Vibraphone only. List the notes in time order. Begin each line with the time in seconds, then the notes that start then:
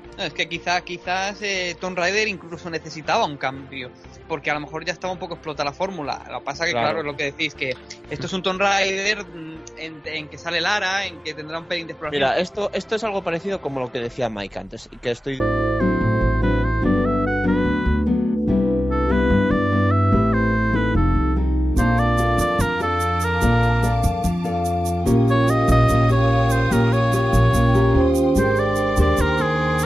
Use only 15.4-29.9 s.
Already playing: E4 F#4 A4 C5
16.79 D4 F#4
16.84 A4 B4
17.83 D4 F#4 A4 B4
18.44 D4 E4 G4
18.51 B4
20.09 C4 E4
20.13 G4 B5
20.91 C4 D#4 G4
20.97 A4
21.75 C4 D4 F4
21.81 A5
25.04 C#4 F4 G4
25.10 A#4
27.52 C#4 F4 G4 A#4
27.75 A#5
27.93 C#4 F4 G4 C5 G5
28.32 D4 A#4 G5
28.39 C5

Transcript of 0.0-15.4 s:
No, es que quizá, quizás eh, Tomb Raider incluso necesitaba un cambio, porque a lo mejor ya estaba un poco explotada la fórmula. Lo que pasa que, Claro. claro, es lo que decís, que esto es un Tomb Raider mm, en, en que sale Lara, en que tendrá un pelín de exploración. Mira, esto, esto es algo parecido como lo que decía Mike antes, y que estoy